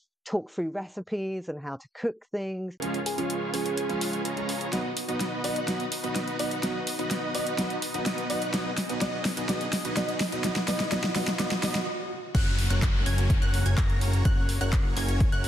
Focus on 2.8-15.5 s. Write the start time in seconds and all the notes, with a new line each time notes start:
Already playing: G#3 C#4 F4
2.82 F3 G#3 C#4 F4 G#4 B4 C#5 F5, closed hi-hat
2.94 closed hi-hat
3.06 G#4, open hi-hat
3.18 F3 G#3 C#4 F4 G#4 C#5 F5, closed hi-hat
3.30 closed hi-hat
3.53 F3 G#3 C#4 F4 G#4 C#5 G#5, open hi-hat
3.66 closed hi-hat
3.77 closed hi-hat
3.89 F3 G#3 C#4 F4 G#4 C#5 F5, closed hi-hat
4.01 open hi-hat
4.13 C#4 F4 G#4 C#5 G#5, closed hi-hat
4.25 C#4 F4 G#4 C#5 A#5, closed hi-hat
4.36 F3 G#3 C#4 F4, closed hi-hat
4.49 open hi-hat
4.61 closed hi-hat
4.72 F#3 B3 D#4 F#4 B4 D#5, snare, closed hi-hat, riser
4.97 open hi-hat
5.08 F#3 B3 D#4 F#4 B4 D#5, closed hi-hat
5.20 snare, closed hi-hat
5.44 F#3 B3 D#4 F#4 B4 D#5 F#5, open hi-hat
5.56 closed hi-hat
5.67 F#3 B3 D#4 F#4 B4 D#5, snare, closed hi-hat
5.80 closed hi-hat
5.92 open hi-hat
6.03 F#3 B3 D#4 F#4 B4 D#5, closed hi-hat
6.16 snare, closed hi-hat
6.28 closed hi-hat
6.39 F#3 B3 D#4 F#4 B4 D#5 F#5, open hi-hat
6.51 closed hi-hat
6.63 F#3 B3 D#4 F#4 B4 D#5, snare, closed hi-hat
6.87 open hi-hat
6.98 F#3 B3 D#4 F#4 B4 D#5, closed hi-hat
7.11 snare, closed hi-hat
7.34 F#3 B3 D#4 F#4 B4 D#5 F#5, open hi-hat
7.47 closed hi-hat
7.58 F#3 B3 D#4 F#4 B4 D#5, snare, closed hi-hat
7.70 closed hi-hat
7.82 open hi-hat
7.94 F#3 B3 D#4 F#4 B4 D#5, closed hi-hat
8.06 snare, closed hi-hat
8.18 closed hi-hat
8.29 F#3 B3 D#4 F#4 B4 D#5 F#5, open hi-hat
8.42 closed hi-hat
8.53 F#3 B3 D#4 F#4 G#4 B4 D#5, snare, closed hi-hat
8.78 snare, open hi-hat
8.89 F#3 B3 D#4 F#4 B4 D#5, closed hi-hat
9.01 F#3 B3 D#4 F#4 B4 D#5, snare, closed hi-hat
9.25 snare, open hi-hat
9.37 F#3 B3 D#4 F#4 B4 D#5, closed hi-hat
9.48 F#3 B3 D#4 F#4 B4 D#5, snare, closed hi-hat
9.61 closed hi-hat
9.73 snare, open hi-hat
9.84 F#3 B3 D#4 F#4 B4 D#5, closed hi-hat
9.96 F#3 B3 D#4 F#4 B4 D#5, snare, closed hi-hat
10.09 closed hi-hat
10.20 snare, open hi-hat
10.32 F#3 B3 D#4 F#4 B4 D#5, closed hi-hat
10.44 F#3 B3 D#4 F#4 B4 D#5, snare, closed hi-hat
10.56 snare, closed hi-hat
10.68 F#3 B3 D#4 F#4 B4 D#5, snare, open hi-hat
10.80 snare, closed hi-hat
10.91 F#3 B3 D#4 F#4 B4 D#5, snare, closed hi-hat
11.04 snare
11.15 F#3 B3 D#4 F#4 B4 D#5, snare, open hi-hat
11.27 snare, closed hi-hat
11.39 F#3 B3 D#4 F#4 B4 D#5, snare, closed hi-hat
11.51 snare, closed hi-hat
11.63 F#3 B3 D#4 F#4 B4 D#5, snare, open hi-hat
11.75 snare, closed hi-hat
12.35 F#1 A#3 C#4 F#4 A#4 C#5 F#5 F#6, kick, closed hi-hat, crash, downlifter
12.59 open hi-hat
12.70 F#1 C#4 F#4 A#4 C#5 F#5 F#6, closed hi-hat
12.82 kick, clap, closed hi-hat
13.06 F#1 C#4 F#4 A#4 C#5 G#5 G#6, open hi-hat
13.18 closed hi-hat
13.30 kick, closed hi-hat
13.42 F#1 C#4 F#4 A#4 C#5 F#5 F#6, closed hi-hat
13.54 open hi-hat
13.66 F#1 C#4 F#4 A#4 C#5 G#5 G#6, closed hi-hat
13.78 F#1 C#4 F#4 A#4 C#5 A#5 A#6, kick, clap, closed hi-hat
13.90 closed hi-hat
14.01 open hi-hat
14.13 closed hi-hat
14.25 F#1 C#4 F#4 A#4 C#5 F#5 F#6, kick, closed hi-hat
14.49 open hi-hat
14.61 F#1 C#4 F#4 A#4 C#5 F#5 F#6, closed hi-hat
14.73 kick, clap, closed hi-hat
14.97 F#1 C#4 F#4 A#4 C#5 G#5 G#6, clap, open hi-hat
15.09 closed hi-hat
15.20 kick, closed hi-hat
15.32 F#1 C#4 F#4 A#4 C#5 F#5 F#6, closed hi-hat
15.44 open hi-hat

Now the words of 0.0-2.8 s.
talk through recipes and how to cook things.